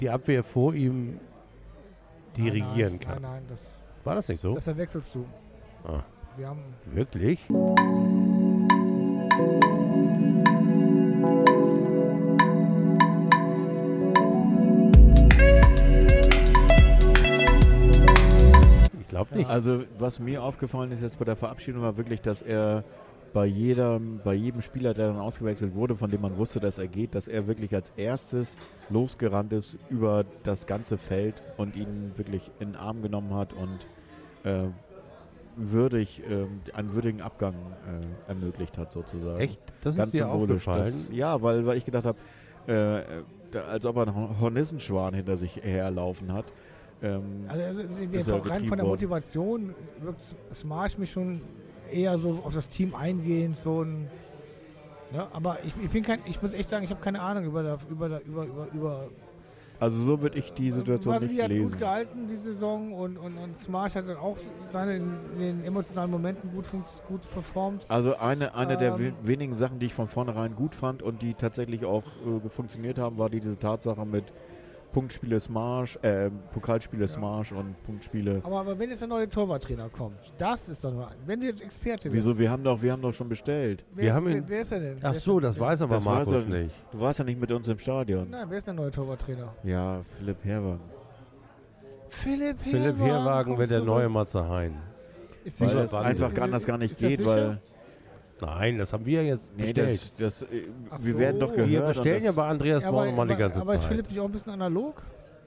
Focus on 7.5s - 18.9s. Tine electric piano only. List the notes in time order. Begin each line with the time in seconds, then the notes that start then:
Already playing: A3
7.54 F#3
9.39 E3
9.59 G#3
9.73 A3
11.24 E3
11.44 G#3
14.01 F#3
14.21 A3
14.34 B3
14.93 C#3
17.70 B2
17.90 E3
18.04 F#3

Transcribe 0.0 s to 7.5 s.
die Abwehr vor ihm dirigieren nein, kann. Nein, nein, das, War das nicht so? das verwechselst du. Ah. Wir haben Wirklich?